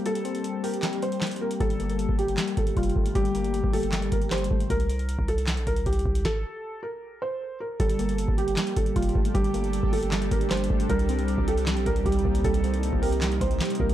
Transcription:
Already playing: G3 A#3 C4 G4
0.06 G3 A4, closed hi-hat
0.15 closed hi-hat
0.25 C4, closed hi-hat
0.35 closed hi-hat
0.44 closed hi-hat
0.63 G4 A#4, open hi-hat
0.74 closed hi-hat
0.83 G3, snare, clap, closed hi-hat
0.93 closed hi-hat
1.02 C5, closed hi-hat
1.12 closed hi-hat
1.21 G3, snare, clap, closed hi-hat
1.27 closed hi-hat
1.31 closed hi-hat
1.36 closed hi-hat
1.41 A#3 A#4
1.51 closed hi-hat
1.60 G1 G3 A4, kick, closed hi-hat
1.70 closed hi-hat
1.80 A#3, closed hi-hat
1.90 closed hi-hat
1.99 closed hi-hat
2.09 G1, kick
2.18 G4, closed hi-hat
2.28 closed hi-hat
2.37 G3, snare, clap, closed hi-hat
2.48 closed hi-hat
2.57 G1 A4, kick, closed hi-hat
2.67 closed hi-hat
2.77 F1 G3 F4, kick, closed hi-hat
2.83 closed hi-hat
2.89 closed hi-hat
2.96 G1 A3, kick
3.06 closed hi-hat
3.15 G1 G3 G4, kick, closed hi-hat
3.25 closed hi-hat
3.35 A#3, closed hi-hat
3.44 closed hi-hat
3.54 closed hi-hat
3.64 G1, kick
3.73 G4 A4, open hi-hat
3.83 closed hi-hat
3.92 G3, snare, clap, closed hi-hat
4.02 closed hi-hat
4.12 G1 A#4, kick, closed hi-hat
4.22 closed hi-hat
4.31 G3 C5, snare, clap, closed hi-hat
4.38 closed hi-hat
4.44 closed hi-hat
4.51 G1 A3, kick
4.60 closed hi-hat
4.70 C2 A#4, kick, closed hi-hat
4.80 closed hi-hat
4.90 closed hi-hat
4.99 closed hi-hat
5.09 closed hi-hat
5.19 C2, kick
5.28 A4, closed hi-hat
5.38 closed hi-hat
5.47 snare, clap, closed hi-hat
5.57 A#1, closed hi-hat
5.67 C2 A#4, kick, closed hi-hat
5.76 closed hi-hat
5.86 C2 G4, kick, closed hi-hat
5.93 closed hi-hat
5.99 closed hi-hat
6.06 C2, kick
6.15 closed hi-hat
6.25 A4, kick, snare
6.83 A#4
7.22 C5
7.60 A#4
7.80 G1 G3 D4 G4 A4, kick, closed hi-hat
7.89 closed hi-hat
7.99 A#3, closed hi-hat
8.09 closed hi-hat
8.18 closed hi-hat
8.28 G1, kick
8.38 G4, closed hi-hat
8.48 closed hi-hat
8.57 G3, snare, clap, closed hi-hat
8.67 closed hi-hat
8.76 G1 A4, kick, closed hi-hat
8.86 closed hi-hat
8.96 F1 G3 F4, kick, closed hi-hat
9.02 closed hi-hat
9.09 closed hi-hat
9.15 G1 A3, kick
9.25 closed hi-hat
9.35 G1 G3 G4, kick, closed hi-hat
9.44 closed hi-hat
9.54 A#3, closed hi-hat
9.64 closed hi-hat
9.73 closed hi-hat
9.83 G1, kick
9.93 G4 A4, open hi-hat
10.03 closed hi-hat
10.12 G3, snare, clap, closed hi-hat
10.22 closed hi-hat
10.31 G1 A#4, kick, closed hi-hat
10.41 closed hi-hat
10.50 G3 C5, snare, clap, closed hi-hat
10.57 closed hi-hat
10.64 closed hi-hat
10.70 G1 A3, kick
10.80 closed hi-hat
10.89 C2 C3 G3 A#3 D#4 A#4, kick, closed hi-hat
10.99 closed hi-hat
11.09 C4, closed hi-hat
11.19 closed hi-hat
11.28 closed hi-hat
11.38 C2, kick
11.48 G4 A4, closed hi-hat
11.57 closed hi-hat
11.66 G3, snare, clap, closed hi-hat
11.77 A#1, closed hi-hat
11.86 C2 A#4, kick, closed hi-hat
11.96 closed hi-hat
12.05 C2 G3 G4, kick, closed hi-hat
12.12 closed hi-hat
12.19 closed hi-hat
12.25 C2 A#3, kick
12.35 closed hi-hat
12.44 C2 G3 A4, kick, closed hi-hat
12.54 closed hi-hat
12.64 C4, closed hi-hat
12.74 closed hi-hat
12.83 closed hi-hat
12.93 C2, kick
13.02 G4 A#4, open hi-hat
13.12 closed hi-hat
13.21 G3, snare, clap, closed hi-hat
13.32 closed hi-hat
13.41 C2 C5, kick, closed hi-hat
13.51 closed hi-hat
13.60 G3, snare, clap, closed hi-hat
13.65 closed hi-hat
13.70 closed hi-hat
13.75 closed hi-hat
13.80 C2 A#3 A#4, kick
13.89 closed hi-hat

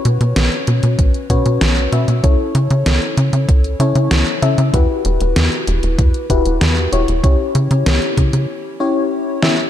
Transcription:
Already playing: C#4 F#4 B4 C#5
0.05 B2, closed hi-hat
0.21 B2, closed hi-hat
0.36 B1, snare, closed hi-hat
0.52 closed hi-hat
0.67 B2, closed hi-hat
0.83 B2, closed hi-hat
0.99 B1, kick, closed hi-hat
1.14 closed hi-hat
1.30 B2 C#4 F#4 B4 C#5, kick, closed hi-hat
1.46 B2, closed hi-hat
1.61 B1, snare, closed hi-hat
1.77 closed hi-hat
1.92 B2 C#4 F#4 B4 E5, closed hi-hat
2.08 B2, closed hi-hat
2.23 C#2 C#4 E4 A4 C#5, kick, closed hi-hat
2.55 C#3, closed hi-hat
2.70 C#3, closed hi-hat
2.86 C#2, snare, closed hi-hat
3.02 closed hi-hat
3.17 C#3, closed hi-hat
3.33 C#3, closed hi-hat
3.49 C#2, kick, closed hi-hat
3.64 closed hi-hat
3.80 C#3 C#4 E4 A4 C#5, closed hi-hat
3.95 C#3, closed hi-hat
4.11 C#2, snare, closed hi-hat
4.27 closed hi-hat
4.42 C#3 C#4 E4 A4 E5, closed hi-hat
4.58 C#3, closed hi-hat
4.74 E2 E4 F#4 G4 B4, kick, closed hi-hat
5.05 E1, closed hi-hat
5.21 E1, closed hi-hat
5.36 E2, snare, closed hi-hat
5.52 closed hi-hat
5.67 E1, closed hi-hat
5.83 E1, closed hi-hat
5.99 E2, kick, closed hi-hat
6.14 closed hi-hat
6.30 E1 E4 F#4 G4 B4, kick, closed hi-hat
6.46 E1, closed hi-hat
6.61 E2, snare, closed hi-hat
6.77 closed hi-hat
6.92 E1 E4 F#4 G4 C#5, closed hi-hat
7.08 E1, closed hi-hat
7.24 C#2 C#4 E4 G4 C#5, kick, closed hi-hat
7.55 C#3, closed hi-hat
7.71 C#3, closed hi-hat
7.86 C#2, snare, closed hi-hat
8.02 closed hi-hat
8.17 C#3, kick, closed hi-hat
8.33 C#3, closed hi-hat
8.80 C#4 E4 G4 C#5
9.42 C#4 E4 G4 E5, snare

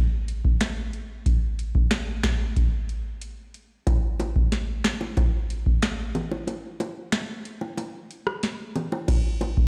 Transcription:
0.28 closed hi-hat
0.45 kick
0.61 finger snap, snare, closed hi-hat
0.93 closed hi-hat
1.26 kick, closed hi-hat
1.59 closed hi-hat
1.75 kick
1.91 finger snap, snare, closed hi-hat
2.23 finger snap, kick, snare, closed hi-hat
2.56 kick, closed hi-hat
2.89 closed hi-hat
3.21 closed hi-hat
3.54 closed hi-hat
3.87 kick, closed hi-hat, high bongo
4.20 closed hi-hat, high bongo
4.36 kick
4.52 snare, closed hi-hat
4.84 finger snap, snare, closed hi-hat
5.01 high bongo
5.17 kick, closed hi-hat, high bongo
5.50 closed hi-hat
5.66 kick
5.82 finger snap, snare, closed hi-hat
6.15 closed hi-hat, low bongo
6.31 high bongo
6.47 closed hi-hat, high bongo
6.80 closed hi-hat, high bongo
7.12 finger snap, snare, closed hi-hat
7.45 closed hi-hat
7.61 high bongo
7.77 closed hi-hat, high bongo
8.11 closed hi-hat
8.27 cross-stick
8.43 snare, closed hi-hat
8.76 closed hi-hat, low bongo
8.92 high bongo
9.08 kick, closed hi-hat, crash, high bongo
9.41 closed hi-hat, high bongo
9.57 kick

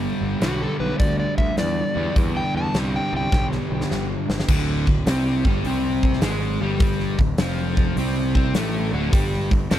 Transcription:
Already playing: G2 D3 G3
0.21 G1
0.40 B1 G2 D3 G3 F#4, snare, open hi-hat
0.62 A4
0.80 B1 B4
0.99 D2 D5, kick, open hi-hat
1.19 D5
1.38 D2 E5, kick
1.57 E2 D5, snare, open hi-hat
1.95 E2 G2 D3
2.00 G3
2.16 E2, kick, open hi-hat
2.37 G5
2.55 E2 A5
2.74 C2 G2 D3 G3, snare, open hi-hat
2.96 G5
3.13 C2 G5
3.32 B1, kick, snare
3.52 snare
3.70 B1
3.81 snare
3.91 G1, snare
4.30 G1, snare
4.40 snare
4.48 D1 D2 D3, kick, crash
4.87 D1 D2, kick
5.06 C2 C3 C4, snare, open hi-hat
5.45 G1 G2 G3, kick
5.64 C2 C3 C4, open hi-hat
6.03 kick
6.13 snare
6.22 G#1 G#2 G#3, snare, open hi-hat
6.61 G1 G2 G3
6.80 kick, open hi-hat
7.00 snare
7.19 D1 D2, kick
7.38 F1 F2 F3, snare, open hi-hat
7.77 kick
7.97 C2 C3 C4, open hi-hat
8.35 C2 C3 C4, kick
8.54 A1 A2 A3, snare, open hi-hat
8.93 D1 D2 D3
9.13 G1 G2 G3, kick, open hi-hat
9.33 snare
9.51 G1 G2, kick
9.70 F1 F2 F3, snare, open hi-hat

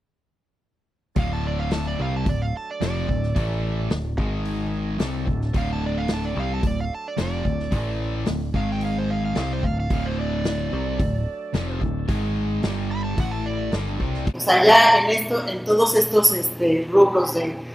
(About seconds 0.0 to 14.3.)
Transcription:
1.15 D1 D2 A2 D3 F#3 A3 D4 A4 F5, kick, open hi-hat
1.33 A5
1.47 D5
1.59 F5
1.71 A5, snare, open hi-hat
1.87 D5
1.99 C2 C3 G3 C4 F5
2.16 A5
2.26 D1 D2 A2 D5, kick, open hi-hat
2.42 F5
2.57 A5
2.71 D5
2.81 F1 F2 C3 F3, snare, open hi-hat
2.85 D5
3.08 D1 D2 A2, kick
3.23 snare
3.35 A1 A2 E3 A3 E4 A4, kick, open hi-hat
3.90 D1 D2 A2, snare, open hi-hat
4.18 G#1 G#2 D#3 G#3 D#4 G#4, kick
4.45 open hi-hat
4.99 C2 C3 F#3 G3 A3 C4 D4 A4, snare, open hi-hat
5.26 D1 D2 A2, kick
5.42 snare
5.53 D1 D2 A2 D3, kick, open hi-hat
5.58 F5
5.73 A5
5.86 D5
5.98 F5
6.08 snare, open hi-hat
6.14 A5
6.25 D5
6.35 C2 C3 G3 C4
6.40 F5
6.54 A5
6.63 D1 D2 A2 D5, kick, open hi-hat
6.80 F5
6.95 A5
7.08 D5
7.17 F1 F2 C3 F3, snare, open hi-hat
7.21 D5
7.45 D1 D2 A2, kick
7.59 snare
7.71 A1 A2 E3 A3 E4 A4, kick, open hi-hat
8.26 D1 D2 A2, snare, open hi-hat
8.53 G#1 G#2 D#3 G#3 D#4 G#4 F5, kick
8.72 G5
8.81 open hi-hat
8.85 F5
8.99 C5
9.10 F5
9.25 F5
9.35 C2 C3 F#3 G3 A3 C4 D4 A4 F5, snare, open hi-hat
9.53 C5
9.63 D1 D2 A2 F5, kick
9.80 F5
9.90 D1 D2 A2 D3 F5, kick, open hi-hat
10.06 C5
10.21 D5
10.45 snare, open hi-hat
10.72 C2 C3 G3 C4
11.00 D1 D2 A2, kick, open hi-hat
11.54 F1 F2 C3 F3, snare, open hi-hat
11.81 D1 D2 A2, kick
12.08 G#1 G#2 D#3 G#3 D#4 G#4, kick, open hi-hat
12.63 G1 G2 D3 G3 D4 G4, snare, open hi-hat
12.91 B5
13.04 A5
13.16 A1 A2 E3 A3 E4 A4 F#5, kick, open hi-hat
13.31 A5
13.46 D5
13.71 G1 G2 D3 G3 A#3 D#4 A#4, snare, open hi-hat
13.89 F#3 A3 D4 A4
13.99 C2 C3 G3 C4, kick
14.14 snare
14.26 D1 D2 A2 D3, kick, open hi-hat

